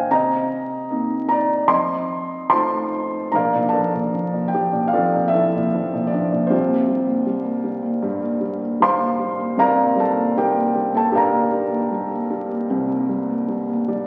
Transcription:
Already playing: A#3 D4 F4 A#4 C5 D#5 F5 G5 G#5
0.10 C3 D#5 A#5
0.90 A#3 C4 D#4
1.29 D5 A#5
1.68 F2 D#5 C6
2.50 A3 D#4 F4 C5 A5 C6
3.32 A#1 A#2 A#4 D5 F5 A#5
3.54 A#2
3.69 A5
3.73 F3 A4 D5
3.93 A#2
4.14 F3
4.33 A#2
4.48 G5
4.54 F3 G4
4.72 A#2
4.88 F5
4.93 F2 F3 F4 A4 D5
5.14 A#2
5.28 E5
5.33 F3 E4 A4
5.55 A#2
5.74 F3
5.94 A#2
6.07 D5
6.12 F3 D4
6.32 A#2
6.47 C2 C3 C4 F4 G4 C5
6.70 A#3
6.88 G3
7.07 A#3
7.26 G3
7.44 A#3
7.64 G3
7.83 A#3
8.02 G2 G3
8.22 A#3
8.41 G3
8.61 A#3
8.80 G3 C5 F5 C6
8.99 A#3
9.19 G3
9.38 A#3
9.57 C2 C3 A#4 D5 F5 A#5
9.78 A#3
9.96 G3 A4 A5
10.17 A#3
10.36 G3 G4 A#4 G5
10.56 A#3
10.75 G3
10.93 A#3 A4
10.97 A5
11.12 G2 G3 A#4 D5 F5
11.17 A#5
11.31 A#3
11.52 G3
11.70 A#3
11.91 G3
12.11 A#3
12.31 G3
12.49 A#3
12.70 C2 C3
12.88 A#3
13.09 G3
13.30 A#3
13.48 G3
13.69 A#3
13.88 G3 D5

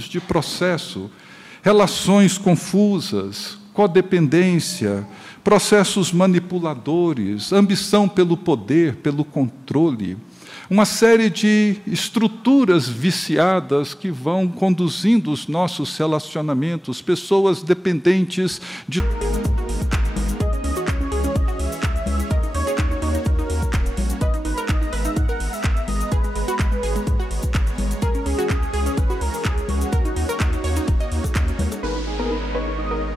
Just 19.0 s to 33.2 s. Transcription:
Already playing: G#1 G#3 A#3 B3 D#4 A#4
19.10 G#3, cabasa
19.21 G#1 G#4, open hi-hat
19.34 G#3, closed hi-hat, cabasa
19.44 G#2 G#3, kick, closed hi-hat, cabasa
19.58 F#4, cabasa
19.69 G#1, open hi-hat
19.82 kick, closed hi-hat, cabasa
19.93 G#1, kick, clap, closed hi-hat, cabasa
20.05 closed hi-hat, cabasa
20.16 G#1, open hi-hat, high conga
20.29 closed hi-hat, cabasa
20.40 C#2 E3 C#4 G#4 C#5 D#5, kick, closed hi-hat, cabasa
20.53 C#4, closed hi-hat, cabasa
20.64 C#2 C#4, open hi-hat
20.76 F#4, closed hi-hat, cabasa
20.88 C#2 C#4 C#5, kick, clap, closed hi-hat, cabasa
21.00 C#4, cabasa
21.12 C#2 G#4, open hi-hat
21.24 C#4, closed hi-hat, cabasa
21.35 G#1 C#4 D#5, kick, closed hi-hat, cabasa
21.48 F#4, cabasa
21.59 C#2 E5, open hi-hat
21.72 open hi-hat, cabasa
21.83 C#2, kick, clap, closed hi-hat, cabasa
21.96 closed hi-hat, cabasa
22.06 C#2, open hi-hat, high conga
22.19 closed hi-hat, cabasa
22.30 D#2 A#3 F#4 A#4 D#5, kick, closed hi-hat, cabasa
22.43 D#4, closed hi-hat, cabasa
22.54 D#2 D#4 C#5, open hi-hat
22.67 G#4, closed hi-hat, cabasa
22.78 D#2 D#4, kick, clap, closed hi-hat, cabasa
22.91 D#4, cabasa
23.02 D#2 D#4, open hi-hat
23.14 D#4, closed hi-hat, cabasa
23.25 D#2 D#4 A#4, kick, closed hi-hat, cabasa
23.39 D#4, cabasa
23.50 D#2, open hi-hat
23.62 kick, closed hi-hat, cabasa
23.73 D#1, kick, clap, closed hi-hat, cabasa
23.86 closed hi-hat, cabasa
23.97 A#1, open hi-hat, high conga
24.10 closed hi-hat, cabasa
24.21 G#1 G#3 B3 B4 D#5 A#5, kick, closed hi-hat, cabasa
24.34 D#4, closed hi-hat, cabasa
24.45 G#1 D#4 B4, open hi-hat
24.58 A#4, closed hi-hat, cabasa
24.69 G#1 D#4 D#5, kick, clap, closed hi-hat, cabasa
24.82 D#4, cabasa
24.92 G#1 B4 E5, open hi-hat
25.05 D#4, closed hi-hat, cabasa
25.16 G#2 D#4 F#5, kick, closed hi-hat, cabasa
25.29 A#4, cabasa
25.40 G#1, open hi-hat
25.53 E5, open hi-hat, cabasa
25.63 G#1, kick, clap, closed hi-hat, cabasa
25.77 closed hi-hat, cabasa
25.88 G#1 D#5, open hi-hat, high conga
26.00 closed hi-hat, cabasa
26.12 G#1 G#4 B4 C#5, kick, closed hi-hat, cabasa
26.24 G#3, closed hi-hat, cabasa
26.35 G#1 G#3, open hi-hat
26.48 F#4, closed hi-hat, cabasa
26.59 G#1 G#3, kick, clap, closed hi-hat, cabasa
26.72 G#3, cabasa
26.83 G#1 G#4, open hi-hat
26.96 G#3, closed hi-hat, cabasa
27.07 G#2 G#3, kick, closed hi-hat, cabasa
27.20 F#4, cabasa
27.31 G#1, open hi-hat
27.43 kick, closed hi-hat, cabasa
27.54 G#1, kick, clap, closed hi-hat, cabasa
27.67 closed hi-hat, cabasa
27.78 G#1, open hi-hat, high conga
27.91 closed hi-hat, cabasa
28.02 C#2 E3 C#4 G#4 A#4, kick, closed hi-hat, cabasa
28.14 C#4, closed hi-hat, cabasa
28.26 C#2 C#4 G#4, open hi-hat
28.39 F#4, closed hi-hat, cabasa
28.50 C#2 C#4, kick, clap, closed hi-hat, cabasa
28.62 C#4, cabasa
28.73 C#2 G#4, open hi-hat
28.86 C#4, closed hi-hat, cabasa
28.97 G#1 C#4 B4, kick, closed hi-hat, cabasa
29.10 F#4, cabasa
29.21 C#2 A#4, open hi-hat
29.34 open hi-hat, cabasa
29.45 C#2 G#4, kick, clap, closed hi-hat, cabasa
29.58 closed hi-hat, cabasa
29.68 C#2 F#4, open hi-hat, high conga
29.81 closed hi-hat, cabasa
29.92 D#2 A#3 D#4 F#4 A#4 C#5, kick, closed hi-hat, cabasa
30.05 D#4, closed hi-hat, cabasa
30.16 D#2 D#4, open hi-hat
30.29 A#4, closed hi-hat, cabasa
30.40 D#2 D#4, kick, clap, closed hi-hat, cabasa
30.53 D#4, closed hi-hat, cabasa
30.64 D#2 C#5, open hi-hat
30.76 D#4, closed hi-hat, cabasa
30.88 D#1 D#4, kick, closed hi-hat, cabasa
31.00 D#5, closed hi-hat, cabasa
31.12 D#2, open hi-hat
31.24 kick, closed hi-hat, cowbell, cabasa
31.35 D#2, kick, clap, closed hi-hat, cabasa
31.48 closed hi-hat, cabasa
31.59 D#2, open hi-hat, high conga
31.72 closed hi-hat, cowbell, cabasa
31.83 G#1 G#3 B3 D#4 G#4 A#4 B4 C#5 C#6, downlifter
31.96 D#4
32.07 D#4 G#4
32.20 B3 D#4 G#4 A#4
32.31 D#4 B4
32.43 D#4
32.54 B3 D#4 G#4 B4 C#5
32.67 D#4
32.78 D#4 D#5
32.91 B3 D#4 G#4 A#4

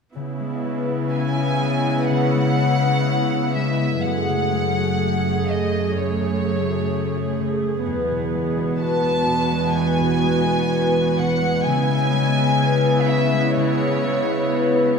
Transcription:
0.15 C#3 B3 E4
0.40 G#3
0.65 B3
0.89 E4
1.13 G#5
1.37 E4
1.61 G#3
1.85 B3
2.09 C#3 F#5
2.34 G#3
2.59 B3
2.83 E4
3.32 E4
3.55 G#3 E5
3.80 B3
4.04 F#2 A3 G#4 F#5
4.29 C#3
4.52 A3
4.77 F#4
5.24 F#4
5.48 C#3 D#5
5.72 A3
5.96 F#2 C#5
6.20 C#3
6.44 A3
6.68 F#4
7.15 F#4
7.40 C#3
7.63 A3
7.87 E2 B3
8.11 B2
8.34 G#3
8.57 F#4
8.81 F#4 B4 A5
9.05 F#4
9.28 B2
9.51 G#3
9.75 E2 G#5
9.99 B2
10.23 G#3
10.46 F#4
10.71 B4
10.94 F#4
11.18 B2 F#5
11.42 G#3
11.65 C#3 B3 E4 G#5
11.89 C#4
12.14 G#3
12.37 E4
12.61 B4
12.85 E4
13.08 C#4 E5
13.33 G#3
13.56 C#3 C#5
13.81 C#4
14.05 G#3
14.29 E4
14.52 B4
14.76 E4

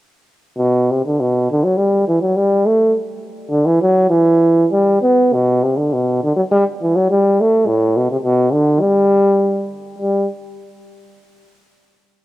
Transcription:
0.58 B2
0.91 C3
1.06 D3
1.20 B2
1.51 D3
1.64 F#3
1.77 G3
2.08 E3
2.22 F#3
2.36 G3
2.66 A3
3.50 D3
3.66 E3
3.82 F#3
4.10 E3
4.72 G3
5.02 B3
5.34 B2
5.63 C3
5.77 D3
5.93 B2
6.23 D3
6.36 F#3
6.51 G3
6.82 E3
6.96 F#3
7.10 G3
7.41 A3
7.67 A2
7.97 B2
8.11 C3
8.23 B2
8.53 D3
8.81 G3
9.99 G3

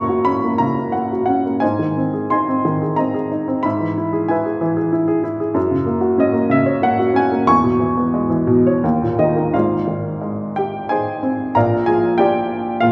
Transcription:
Already playing: F#2 C#3 A#3 C#5 F#5 A#5 C#6
0.09 F#4
0.25 C#4 B5
0.44 A#3
0.58 C#3 A#5
0.79 A#4
0.92 A#3 F#5
1.12 F#4
1.26 C#4 F#5
1.45 A#3
1.60 G#2 C5 D#5 G#5
1.79 D#3
1.97 C4
2.14 G#4
2.30 D#4 D#5 G#5 C6
2.48 C4
2.65 D#3
2.82 G#4
2.96 C4 D#5 A#5
3.14 G#4
3.32 D#4
3.48 C4
3.63 G#2 E5 B5
3.81 E3
3.98 E4
4.13 G#4
4.28 E4 B4 E5 G#5
4.45 G#4
4.61 E3
4.77 G#4
4.92 E4
5.08 G#4
5.24 E4
5.40 G#4
5.54 F#2
5.71 C#3
5.86 A#3
6.01 F#4
6.18 C#4 D#5
6.33 A#3
6.49 C#3 E5
6.66 C#5
6.82 A#3 F#5
6.99 F#4
7.14 C#4 G#5
7.32 A#3
7.47 E2 G#5 C#6
7.64 B2
7.80 E3
7.97 B3
8.14 G#3
8.30 E3
8.47 B2
8.67 C#5
8.84 D#2
9.02 A#2
9.19 D#3 D#4 D#5
9.36 A#3
9.53 G#1 G#2 F4 G#4 C5 F5
9.87 D#3
10.21 G#3
10.56 G4 G5
10.89 D#4 G#4 C5 G#5
11.23 C4
11.55 A#1 A#2 A#4 D5 F5 A#5
11.86 F3 G#4 G#5
12.18 F4 G4 D5 G5
12.80 A#2 F4 F5

